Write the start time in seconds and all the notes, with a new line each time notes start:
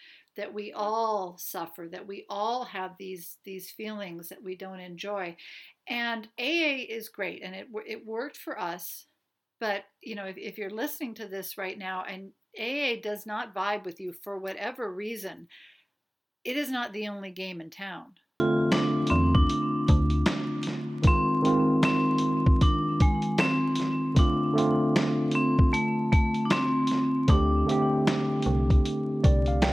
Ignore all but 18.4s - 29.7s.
Already playing: D3 A3 C4 F4
18.72 D4, finger snap, snare, closed hi-hat
19.07 C4, closed hi-hat
19.11 E2
19.34 D4, kick
19.49 closed hi-hat
19.88 D2, kick, closed hi-hat
20.10 closed hi-hat
20.26 finger snap, snare, closed hi-hat
20.63 closed hi-hat
20.67 snare
21.02 D#3 G#3 C4, kick, closed hi-hat
21.08 C4 F4
21.42 D#3 G#3 C4, closed hi-hat
21.47 F4
21.83 C4, finger snap, snare, closed hi-hat
22.18 closed hi-hat
22.46 kick
22.61 D4, kick, closed hi-hat
23.00 G#3, kick, closed hi-hat
23.22 closed hi-hat
23.38 C4, finger snap, snare, closed hi-hat
23.75 closed hi-hat
23.80 snare
24.14 D3 A3 C4, kick, closed hi-hat
24.19 D4 F4
24.53 D3 A3 C4
24.58 F4, closed hi-hat
24.96 finger snap, snare, closed hi-hat
25.31 C4, closed hi-hat
25.59 kick
25.73 A3, closed hi-hat
26.12 A3, kick, closed hi-hat
26.34 closed hi-hat
26.45 D4
26.50 C4, finger snap, snare, closed hi-hat
26.87 closed hi-hat
26.91 snare
27.27 D2 D3 A3 C4 D4, kick, closed hi-hat
27.32 G4
27.66 D3 A3 C4, closed hi-hat
27.71 G4
28.07 finger snap, snare, closed hi-hat
28.42 C2, closed hi-hat
28.70 kick, closed hi-hat
28.85 closed hi-hat
29.24 C2 D5, kick, closed hi-hat
29.46 F5, closed hi-hat
29.62 G5, finger snap, snare, closed hi-hat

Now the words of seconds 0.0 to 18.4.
that we all suffer, that we all have these these feelings that we don't enjoy. And AA is great and it it worked for us But, you know, if, if you're listening to this right now and AA does not vibe with you for whatever reason, it is not the only game in town.